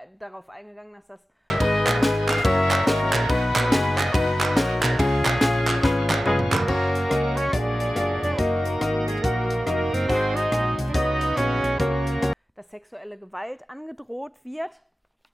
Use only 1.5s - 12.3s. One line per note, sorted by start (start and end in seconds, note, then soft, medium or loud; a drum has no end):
1.50 1.60 E5 loud
1.59 1.83 G#1 loud
1.59 2.25 G#2 medium
1.59 2.43 B3 medium
1.59 2.43 D#4 medium
1.59 1.92 D#4 medium
1.59 2.43 G#4 medium
1.59 1.92 G#4 medium
1.59 2.41 G#4 medium
1.59 2.41 B4 medium
1.59 1.93 B4 medium
1.59 1.98 D#5 loud
1.59 kick medium
1.59 ride medium
1.87 2.01 A#1 medium
1.87 clap loud
1.87 ride medium
2.02 2.39 G#1 medium
2.02 2.34 D#4 medium
2.02 2.34 G#4 medium
2.02 2.35 B4 medium
2.02 snare loud
2.02 ride medium
2.29 2.44 F5 loud
2.29 snare soft
2.29 clap medium
2.29 ride medium
2.37 snare soft
2.44 2.81 F#1 loud
2.44 3.28 F#3 medium
2.44 2.77 A#3 medium
2.44 3.28 A#3 medium
2.44 2.77 C#4 medium
2.44 3.28 C#4 medium
2.44 2.77 E4 medium
2.44 3.28 E4 medium
2.44 2.77 F#4 medium
2.44 3.28 A#4 medium
2.44 2.85 A#4 medium
2.44 3.26 C#5 medium
2.44 2.77 C#5 medium
2.44 2.87 E5 loud
2.44 kick loud
2.44 ride medium
2.71 clap loud
2.71 ride medium
2.87 3.10 G#1 medium
2.87 3.19 A#3 medium
2.87 3.19 C#4 medium
2.87 3.19 E4 medium
2.87 3.19 F#4 medium
2.87 3.12 A#4 loud
2.87 3.19 D#5 medium
2.87 snare loud
2.87 ride medium
3.13 3.27 A#1 loud
3.13 3.28 A#4 loud
3.13 clap loud
3.13 ride medium
3.29 3.52 B1 loud
3.29 3.94 B2 medium
3.29 4.95 B3 medium
3.29 4.95 D#4 medium
3.29 3.61 D#4 medium
3.29 4.11 D#4 medium
3.29 3.36 F4 medium
3.29 3.61 F#4 medium
3.29 4.11 F#4 medium
3.29 3.98 B4 loud
3.29 3.62 B4 medium
3.29 kick loud
3.29 ride medium
3.34 4.98 F#4 medium
3.56 3.69 A#1 loud
3.56 clap loud
3.56 ride medium
3.71 4.08 F#1 loud
3.71 4.03 D#4 medium
3.71 4.04 F#4 medium
3.71 4.04 G#4 medium
3.71 snare loud
3.71 ride medium
3.98 4.14 D#5 loud
3.98 clap medium
3.98 ride medium
4.14 4.57 F#1 loud
4.14 4.46 D#4 medium
4.14 4.95 D#4 medium
4.14 4.46 F#4 medium
4.14 4.95 F#4 medium
4.14 4.57 B4 loud
4.14 4.46 B4 medium
4.14 kick loud
4.14 ride medium
4.41 clap medium
4.41 ride medium
4.56 4.79 A#1 loud
4.56 4.88 D#4 medium
4.56 4.88 F#4 medium
4.56 4.81 A#4 loud
4.56 4.89 C#5 medium
4.56 snare loud
4.56 ride medium
4.82 4.97 B1 medium
4.82 4.97 A#4 medium
4.82 clap loud
4.82 ride medium
4.99 5.21 C#2 loud
4.99 5.64 C#3 medium
4.99 6.65 G#3 medium
4.99 5.31 C#4 medium
4.99 6.65 C#4 medium
4.99 6.22 C#4 medium
4.99 6.65 F4 medium
4.99 5.31 F4 medium
4.99 6.22 F4 medium
4.99 6.26 G#4 loud
4.99 5.31 G#4 medium
4.99 kick loud
4.99 ride medium
5.25 5.39 B1 medium
5.25 clap loud
5.25 ride medium
5.41 5.77 A#1 loud
5.41 5.73 C#4 medium
5.41 5.73 F4 medium
5.41 5.73 G#4 medium
5.41 snare loud
5.41 ride medium
5.67 clap medium
5.67 ride medium
5.83 6.20 G#1 loud
5.83 6.15 C#4 medium
5.83 6.16 F4 medium
5.83 6.16 B4 loud
5.83 kick loud
5.83 snare medium
6.10 clap loud
6.10 high tom medium
6.26 6.49 F#1 loud
6.26 6.39 G#3 medium
6.26 6.58 C#4 medium
6.26 6.58 F4 medium
6.26 6.38 G#4 medium
6.26 6.58 B4 medium
6.26 6.51 G#5 medium
6.26 mid tom medium
6.39 mid tom medium
6.52 6.66 F1 medium
6.52 7.39 A#3 medium
6.52 7.34 C#4 medium
6.52 7.34 F#4 medium
6.52 7.34 A#4 medium
6.52 6.67 B5 medium
6.52 clap loud
6.52 floor tom loud
6.60 floor tom medium
6.67 7.04 F#1 medium
6.67 7.51 F#3 medium
6.67 10.06 F#3 medium
6.67 7.51 A#3 soft
6.67 7.00 A#3 medium
6.67 10.06 A#3 medium
6.67 7.51 C#4 medium
6.67 7.00 C#4 medium
6.67 7.53 C#4 medium
6.67 7.53 F#4 medium
6.67 7.00 F#4 medium
6.67 7.51 A#4 medium
6.67 7.01 C#5 medium
6.67 kick medium
6.67 crash medium
6.95 closed hi-hat medium
7.10 7.47 C#2 medium
7.10 7.42 A#3 medium
7.10 7.43 C#4 medium
7.10 7.43 F#4 medium
7.10 7.43 D#5 medium
7.10 cross-stick loud
7.10 closed hi-hat medium
7.37 7.55 C#4 medium
7.37 7.53 C#5 medium
7.37 closed hi-hat medium
7.53 7.89 A#1 loud
7.53 8.18 A#2 medium
7.53 8.37 F#3 soft
7.53 8.38 G#3 medium
7.53 7.85 A#3 medium
7.53 8.37 A#3 medium
7.53 7.59 C#4 soft
7.53 8.23 D4 medium
7.53 8.38 D4 medium
7.53 8.35 F4 medium
7.53 7.85 F#4 medium
7.53 8.37 G#4 medium
7.53 7.85 G#4 medium
7.53 8.35 G#4 medium
7.53 8.21 D5 medium
7.53 7.85 D5 medium
7.53 kick loud
7.53 closed hi-hat medium
7.58 8.39 D4 medium
7.80 closed hi-hat medium
7.95 8.19 F#1 medium
7.95 8.28 A#3 medium
7.95 8.28 F#4 medium
7.95 8.28 G#4 medium
7.95 8.28 F5 medium
7.95 cross-stick medium
7.95 closed hi-hat medium
8.22 8.36 F1 medium
8.22 8.40 D4 medium
8.22 8.37 D5 medium
8.22 closed hi-hat medium
8.38 8.75 F#1 medium
8.38 10.08 D#3 medium
8.38 10.06 F#3 medium
8.38 8.70 A#3 medium
8.38 10.06 A#3 medium
8.38 8.81 A#3 medium
8.38 10.06 D#4 soft
8.38 8.71 D#4 medium
8.38 9.20 D#4 medium
8.38 11.77 D#4 medium
8.38 8.71 F#4 medium
8.38 9.20 F#4 medium
8.38 9.07 A#4 medium
8.38 10.06 A#4 medium
8.38 8.71 D#5 medium
8.38 kick medium
8.38 closed hi-hat medium
8.65 closed hi-hat medium
8.81 9.17 G#1 medium
8.81 9.13 A#3 medium
8.81 9.06 A#3 medium
8.81 9.13 D#4 medium
8.81 9.13 F#4 medium
8.81 9.14 D#5 medium
8.81 cross-stick medium
8.81 closed hi-hat medium
9.07 9.25 G#3 medium
9.07 9.23 G#4 medium
9.07 cross-stick soft
9.07 closed hi-hat medium
9.16 cross-stick soft
9.23 9.60 A#1 medium
9.23 9.66 A#3 medium
9.23 9.56 A#3 medium
9.23 9.56 D#4 medium
9.23 9.66 D#4 medium
9.23 9.56 F#4 medium
9.23 9.66 F#4 medium
9.23 9.65 A#4 medium
9.23 9.56 F#5 medium
9.23 kick loud
9.23 closed hi-hat medium
9.50 closed hi-hat medium
9.66 9.89 F1 medium
9.66 9.98 A#3 medium
9.66 9.95 A#3 medium
9.66 9.98 D#4 medium
9.66 10.07 D#4 medium
9.66 9.99 F#4 medium
9.66 10.07 F#4 medium
9.66 10.06 A#4 medium
9.66 9.99 D#5 medium
9.66 cross-stick medium
9.66 closed hi-hat medium
9.93 10.07 F#1 medium
9.93 10.37 C4 loud
9.93 closed hi-hat medium
10.08 10.46 G#1 medium
10.08 10.74 G#2 medium
10.08 10.93 F#3 medium
10.08 10.41 G#3 medium
10.08 10.94 G#3 medium
10.08 10.93 C4 medium
10.08 10.94 C4 medium
10.08 10.92 D#4 medium
10.08 10.41 D#4 medium
10.08 10.91 D#4 medium
10.08 10.15 F#4 medium
10.08 10.41 F#4 medium
10.08 10.36 F#4 medium
10.08 10.35 C5 loud
10.08 10.42 C5 medium
10.08 kick medium
10.08 closed hi-hat medium
10.14 10.95 G#4 medium
10.35 10.78 D#4 medium
10.35 10.91 F#4 medium
10.35 10.91 C5 medium
10.35 10.78 D#5 loud
10.35 closed hi-hat medium
10.51 10.74 A#1 medium
10.51 10.84 G#3 medium
10.51 10.84 D#4 medium
10.51 10.84 F#4 medium
10.51 10.84 G#4 medium
10.51 cross-stick medium
10.51 closed hi-hat medium
10.78 10.92 C2 medium
10.78 cross-stick soft
10.78 closed hi-hat medium
10.86 10.96 D4 medium
10.86 cross-stick soft
10.94 11.31 C#2 medium
10.94 11.60 C#3 medium
10.94 12.33 F#3 medium
10.94 11.78 F#3 medium
10.94 11.79 B3 medium
10.94 11.26 B3 medium
10.94 12.33 C#4 medium
10.94 11.78 C#4 medium
10.94 11.38 D#4 loud
10.94 11.27 D#4 medium
10.94 11.78 D#4 medium
10.94 11.27 F#4 medium
10.94 11.37 F#4 medium
10.94 11.78 B4 medium
10.94 11.76 B4 medium
10.94 11.27 C#5 medium
10.94 11.34 D#5 medium
10.94 kick loud
10.94 closed hi-hat medium
11.21 closed hi-hat medium
11.37 11.60 A#1 medium
11.37 11.69 B3 medium
11.37 11.79 C#4 medium
11.37 11.69 D#4 medium
11.37 11.69 F#4 medium
11.37 11.77 F#4 medium
11.37 11.77 G#4 medium
11.37 11.79 C#5 medium
11.37 11.69 C#5 medium
11.37 cross-stick medium
11.37 closed hi-hat medium
11.63 11.77 B1 medium
11.63 closed hi-hat medium
11.79 12.16 C#2 medium
11.79 12.33 C#3 medium
11.79 12.33 F#3 medium
11.79 12.33 A#3 medium
11.79 12.12 A#3 medium
11.79 12.33 A#3 soft
11.79 12.33 C#4 soft
11.79 12.12 C#4 medium
11.79 12.33 C#4 medium
11.79 12.33 F#4 medium
11.79 12.12 F#4 medium
11.79 12.33 F#4 medium
11.79 12.33 A#4 medium
11.79 12.12 C#5 medium
11.79 kick medium
11.79 closed hi-hat medium
12.07 closed hi-hat medium
12.22 12.33 C#2 medium
12.22 12.33 A#3 medium
12.22 12.33 C#4 medium
12.22 12.33 F#4 medium
12.22 12.33 C#5 medium
12.22 cross-stick medium
12.22 closed hi-hat medium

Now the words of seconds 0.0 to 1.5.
darauf eingegangen, dass das